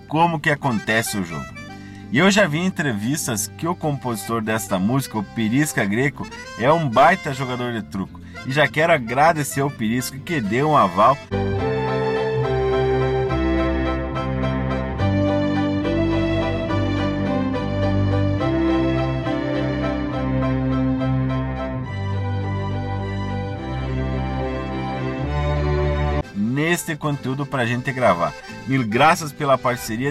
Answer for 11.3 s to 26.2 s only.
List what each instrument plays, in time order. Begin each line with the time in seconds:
Already playing: double bass section G1, cello section G2, french horn section G4, violin section G5
11.31 viola section B4 D5, violin section G5
11.58 double bass section C2, cello section C3, french horn section A4, viola section C5 E5, violin section G5 A5
11.87 viola section C5 E5, violin section G5
12.16 viola section C5 E5, violin section G5
12.43 double bass section C2, cello section C3, french horn section G4, viola section C5 E5, violin section G5
12.72 viola section C5 E5, violin section G5
13.00 viola section C5 E5, violin section G5
13.29 double bass section C2, cello section C3, french horn section E4, viola section C5 E5, violin section E5 G5
13.57 viola section C5 E5, violin section G5
13.86 viola section C5 E5, violin section G5
14.14 double bass section C2, cello section C3, viola section C5 E5, violin section G5
14.42 viola section C5 E5, violin section G5
14.70 viola section C5 E5, violin section G5
14.99 double bass section G1, timpani G2, cello section G2, french horn section D4, viola section B4 D5, violin section D5 G5
15.27 viola section B4 D5, violin section G5
15.55 viola section B4 D5, violin section G5
15.84 double bass section G1, cello section G2, french horn section E4, viola section B4 D5, violin section E5 G5
16.11 viola section B4 D5, violin section G5
16.41 viola section B4 D5, violin section G5
16.69 double bass section G1, cello section G2, french horn section D4, viola section B4 D5, violin section D5 G5
16.96 viola section B4 D5, violin section G5
17.25 french horn section C4, viola section B4 D5, violin section C5 G5
17.53 double bass section G1, cello section G2, french horn section D4, viola section B4 D5, violin section D5 G5
17.82 viola section B4 D5, violin section G5
18.11 viola section B4 D5, violin section G5
18.40 double bass section C2, cello section C3, french horn section E4, viola section C5 E5, violin section E5 G5
18.68 viola section C5 E5, violin section G5
18.97 viola section C5 E5, violin section G5
19.25 double bass section C2, cello section C3, french horn section D4, viola section C5 E5, violin section D5 G5
19.54 viola section C5 E5, violin section G5
19.83 viola section C5 E5, violin section G5
20.12 double bass section C2, cello section C3, french horn section C4, viola section C5 E5, violin section C5 G5
20.41 viola section C5 E5, violin section G5
20.71 viola section C5 E5, violin section G5
21.00 double bass section C2, cello section C3, viola section C5 E5, violin section G5
21.29 viola section C5 E5, violin section G5
21.56 viola section C5 E5, violin section G5
21.85 double bass section G1, cello section G2, french horn section B3 D4, viola section G4, violin section D5 B5
22.13 violin section B4 G5, viola section B4
22.44 viola section G4, violin section D5 B5
22.72 violin section B4 G5, viola section B4
23.00 viola section G4, violin section D5 B5
23.28 violin section B4 G5, viola section B4
23.56 double bass section C2, cello section C3, french horn section D4 E4, viola section E4, violin section D5 G5
23.86 viola section G4, violin section C5 E5
24.14 viola section E4, violin section D5 G5
24.40 viola section G4, violin section C5
24.44 violin section E5
24.70 viola section E4, violin section D5 G5
24.98 viola section G4, violin section C5 E5
25.26 double bass section D2, cello section D3, viola section D4, french horn section F#4, violin section A4 F#5
25.55 violin section F#4 D5, viola section F#4
25.84 viola section D4, violin section A4 F#5
26.12 viola section F#4, violin section F#4 D5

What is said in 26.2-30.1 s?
neste conteúdo para a gente gravar. Mil graças pela parceria